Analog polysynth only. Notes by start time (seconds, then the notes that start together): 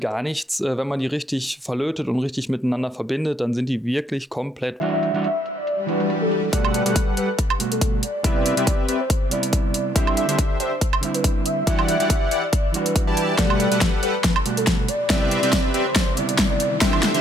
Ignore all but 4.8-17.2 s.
6.53 G3 G4 A4 B4 F#5
6.86 G3 G4 A4 B4 F#5
7.17 G3 G4 A4 B4 F#5
8.24 C4 G4 B4 D5 E5
8.57 C4 G4 B4 D5 E5
8.88 C4 G4 B4 D5 E5
9.96 D3 D4 G4 C5 E5
10.29 D3 D4 G4 C5 E5
10.60 D3 D4 G4 C5 E5
11.67 E3 E4 G4 D5 F#5
12.00 E3 E4 G4 D5 F#5
12.31 E3 E4 G4 D5 F#5
13.07 E3 E4 G4 D5 A5
13.39 G3 G4 A4 B4 F#5
13.72 G3 G4 A4 B4 F#5
14.03 G3 G4 A4 B4 F#5
15.10 C4 G4 B4 D5 E5
15.43 C4 G4 B4 D5 E5
15.74 C4 G4 B4 D5 E5
16.81 D3 D4 G4 C5 E5
17.14 D3 D4 G4 C5 E5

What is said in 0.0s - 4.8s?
gar nichts. Äh, wenn man die richtig verlötet und richtig miteinander verbindet, dann sind die wirklich komplett